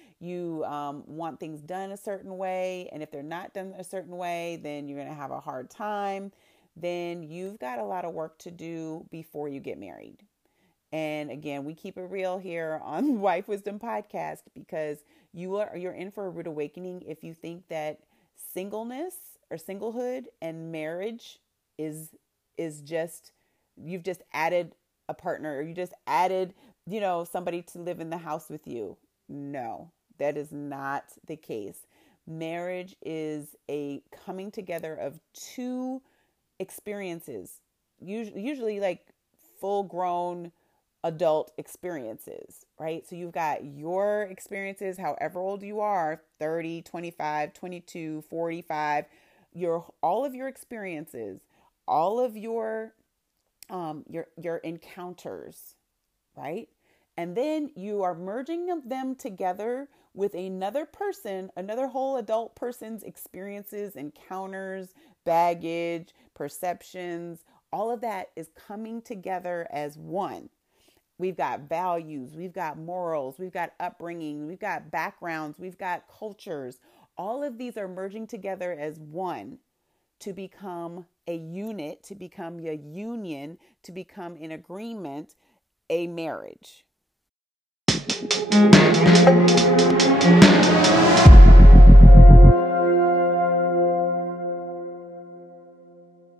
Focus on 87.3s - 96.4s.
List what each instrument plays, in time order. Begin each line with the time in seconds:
87.88 wobble bass F1, ambient pad F4 C5 F5, synth texture G#4, kick, closed hi-hat, riser
88.10 closed hi-hat
88.31 closed hi-hat
88.52 cello G#3, closed hi-hat
88.73 cello D#3, snare, closed hi-hat
88.94 cello F3, closed hi-hat
89.06 snare
89.15 closed hi-hat
89.27 low woodblock
89.36 wobble bass C2
89.48 closed hi-hat
89.57 ambient pad G#4 C#5 F#5, kick, closed hi-hat
89.79 closed hi-hat
89.90 kick
90.00 wobble bass F#1, closed hi-hat
90.21 cello F3, closed hi-hat
90.42 snare, closed hi-hat
90.63 wobble bass D#2, closed hi-hat
90.84 closed hi-hat
91.05 wobble bass F#1
91.17 closed hi-hat
91.26 wobble bass F1, ambient pad F4 C5 F5, kick